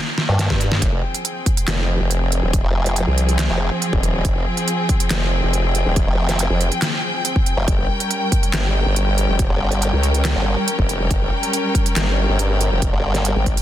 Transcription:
0.18 snare
0.29 G2
0.39 snare, closed hi-hat
0.50 G2, kick, snare
0.61 closed hi-hat
0.72 snare
0.82 F1 F3 C4 G#4 G5, kick, closed hi-hat
1.14 closed hi-hat
1.25 closed hi-hat
1.46 kick, closed hi-hat
1.57 closed hi-hat
1.68 F1, snare, clap, closed hi-hat
2.00 F1
2.11 closed hi-hat
2.32 closed hi-hat
2.43 D#1
2.53 kick, closed hi-hat
2.64 F1
2.86 closed hi-hat
2.96 closed hi-hat
3.07 C2
3.18 closed hi-hat
3.29 closed hi-hat
3.39 snare, clap, closed hi-hat
3.50 F1
3.82 closed hi-hat
3.93 D#1, kick
4.03 closed hi-hat
4.25 F1, kick, closed hi-hat
4.57 closed hi-hat
4.68 closed hi-hat
4.89 kick, closed hi-hat
5.00 closed hi-hat
5.10 F1, snare, clap, closed hi-hat
5.43 F1
5.53 closed hi-hat
5.75 closed hi-hat
5.86 D#1
5.96 kick, closed hi-hat
6.07 F1
6.29 snare, closed hi-hat
6.39 closed hi-hat
6.50 F1
6.61 closed hi-hat
6.72 closed hi-hat
6.82 snare, clap, closed hi-hat
7.25 closed hi-hat
7.36 kick
7.46 closed hi-hat
7.57 F1
7.68 G1 G3 C#4 A#4, kick, closed hi-hat
8.00 closed hi-hat
8.11 closed hi-hat
8.32 kick, closed hi-hat
8.43 closed hi-hat
8.53 G1, snare, clap, closed hi-hat
8.86 G1
8.96 closed hi-hat
9.18 closed hi-hat
9.29 F1
9.39 kick, closed hi-hat
9.50 G1
9.72 closed hi-hat
9.82 closed hi-hat
9.93 C#2
10.03 closed hi-hat
10.14 closed hi-hat
10.25 snare, clap, closed hi-hat
10.36 G1
10.68 closed hi-hat
10.79 F1, kick
10.89 closed hi-hat
11.11 G1, kick, closed hi-hat
11.43 closed hi-hat
11.53 closed hi-hat
11.75 kick, closed hi-hat
11.86 closed hi-hat
11.96 G1, snare, clap, closed hi-hat
12.29 G1
12.39 closed hi-hat
12.61 closed hi-hat
12.72 F1
12.82 kick, closed hi-hat
12.93 G1
13.15 snare, closed hi-hat
13.25 closed hi-hat
13.36 G#1
13.46 kick, closed hi-hat
13.57 closed hi-hat

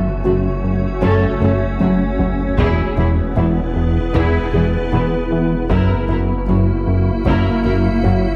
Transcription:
Already playing: F#1 A3 C#4 F#4 C#5
0.25 F#1 F#2 A3 F#4
0.64 F#2
1.02 F#1 F#2 F#3 C#4 A4, taiko
1.41 F#1 F#2 A3 C#4 A4, taiko low-mid
1.80 F#1 F#2 F#3 A3 C#4 F#4, taiko high
2.19 F#3, taiko low
2.58 E1 E2 E3 B3 E4 G#4 B4, taiko
2.97 E1 E2 E4 G#4
3.37 E1 E2 B3 E4
3.76 E2
4.14 E1 E2 E3 E4 G#4, taiko
4.54 E1 E2 G#3 E4 G#4
4.92 E1 E2 E3 B3 E4
5.32 E3
5.69 F#1 F#2 F#3 A#3 E4 F#4 A#4 E5, taiko
6.09 F#1 F#2 E4 A#4
6.48 F#1 F#2 C#4 E4 F#4
6.88 F#2
7.25 F#1 F#2 F#3 E4 A#4, taiko
7.65 F#1 F#2 A#3 E4 A#4
8.04 F#1 F#2 F#3 C#4 F#4

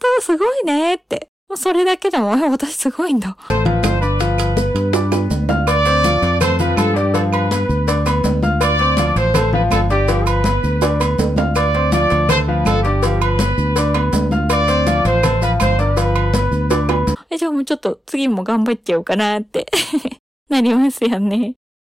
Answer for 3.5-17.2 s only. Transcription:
Already playing: A1 A3 A4 C5 A5
3.64 F3 F4 B4 F5, high conga, low conga, high timbale
3.82 G1 C5, high bongo, low bongo, high conga, high timbale, low timbale, claves, maracas
4.00 D4 B4 D5 D6, high conga, maracas
4.20 F3 F4 F5, high bongo, high conga, high timbale, maracas
4.38 high bongo, high conga, high timbale, claves, maracas
4.57 B3 B4 B5, high bongo, high conga, maracas
4.75 G2, high timbale, maracas
4.93 D4 D5 D6, high bongo, high conga, high timbale, maracas
5.12 B3 B4 B5, high bongo, high conga, high timbale, claves, maracas
5.30 D2, high conga, low timbale, maracas
5.49 F4 F5 F6, low bongo, high conga, low timbale, maracas
5.67 D5, cowbell, high conga, low agogo, claves, maracas
5.85 C4 C5 C6, cowbell, high conga, maracas
6.04 F3 F4 F5, cowbell, high conga, low agogo, maracas
6.22 F2, cowbell, high conga, low agogo, maracas
6.40 A3 A4 C5 A5, cowbell, high conga, low conga, low agogo, claves, maracas
6.59 F3 F4 B4 F5, high conga, low conga, maracas
6.76 G2 A4, cowbell, high conga, low agogo, claves, maracas
6.95 D4 G4 D5 D6, cowbell, high conga, maracas
7.13 F3 F4 A4 F5, cowbell, high conga, low agogo, maracas
7.32 B4, high conga, low agogo, claves
7.51 B3 B4 B5, cowbell, high conga, low agogo, maracas
7.69 D2, high conga, maracas
7.88 D4 D5 D6, cowbell, high conga, low agogo, maracas
8.06 B3 B4 B5, cowbell, high conga, low agogo, claves, maracas
8.24 D2, cowbell, high conga, low timbale, maracas
8.43 F4 F5 F6, high conga, maracas
8.61 D5, cowbell, high conga, low agogo, claves, maracas
8.79 C4 C5 C6, cowbell, high conga
8.97 F3 F4 F5, cowbell, high conga, low agogo, maracas
9.16 A1 C5, cowbell, high conga, low agogo, maracas
9.34 A3 A4 A5, cowbell, high conga, low conga, low agogo, claves, maracas
9.53 F3 F4 B4 F5, high conga, low conga
9.71 G1 A4, cowbell, high conga, low timbale, low agogo, claves, maracas
9.89 D4 G4 D5 D6, cowbell, high conga, maracas
10.08 F3 F4 F5, cowbell, high conga, low agogo, maracas
10.26 B4, high conga, low agogo, claves, maracas
10.44 B3 B4 B5, cowbell, high conga, low agogo, maracas
10.63 D2, high conga, maracas
10.82 D4 D5 D6, cowbell, high conga, high timbale, low agogo, maracas
11.00 B3 B4 B5, cowbell, high conga, low agogo, claves, maracas
11.19 D2, cowbell, high conga, low timbale, maracas
11.36 F4 F5 F6, high conga, low timbale, maracas
11.55 D5, cowbell, high conga, low agogo, claves, maracas
11.74 C4 C5 C6, cowbell, high conga
11.92 F3 F4 D5 F5, cowbell, high conga, low agogo, maracas
12.10 D2, cowbell, high conga, low agogo, maracas
12.29 A3 A4 C5 A5, cowbell, high conga, low conga, low agogo, claves, maracas
12.47 F3 F4 B4 F5, high conga
12.65 G1 A4, cowbell, high conga, low timbale, low agogo, claves, maracas
12.83 D4 G4 D5 D6, cowbell, high conga, maracas
13.02 F3 F4 F5, cowbell, high conga, low agogo, maracas
13.20 B4, high conga, low agogo, claves
13.39 B3 B4 B5, cowbell, high conga, low agogo, maracas
13.58 D2, high conga, maracas
13.76 D4 D5 D6, cowbell, high conga, low agogo, maracas
13.94 B3 B4 B5, cowbell, high conga, low agogo, claves
14.13 D2, cowbell, high conga, low timbale, maracas
14.31 F4 F5 F6, high conga, maracas
14.50 D5, cowbell, low agogo, claves, maracas
14.68 C4 C5 C6, cowbell, high conga, maracas
14.86 F3 F4 F5, cowbell, high conga, low agogo, maracas
15.05 A1 C5, cowbell, high conga, low agogo, maracas
15.23 A3 A4 A5, cowbell, high conga, low conga, low agogo, claves, maracas
15.42 F3 F4 B4 F5, high conga, maracas
15.60 G1 C5, cowbell, high conga, low agogo, claves, maracas
15.79 D4 B4 D5 D6, cowbell, high conga, maracas
15.96 F3 F4 F5, cowbell, high conga, low agogo, maracas
16.16 high conga, low agogo, claves
16.34 B3 B4 B5, cowbell, high conga, low agogo, maracas
16.51 D2, high conga, maracas
16.70 D4 D5 D6, cowbell, high conga, high timbale, low agogo, maracas
16.88 B3 B4 B5, cowbell, high conga, high timbale, low agogo, claves
17.07 D2, cowbell, high conga, maracas

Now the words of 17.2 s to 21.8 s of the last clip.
え、じゃあもうちょっと次も頑張っちゃおうかなってなりますよね。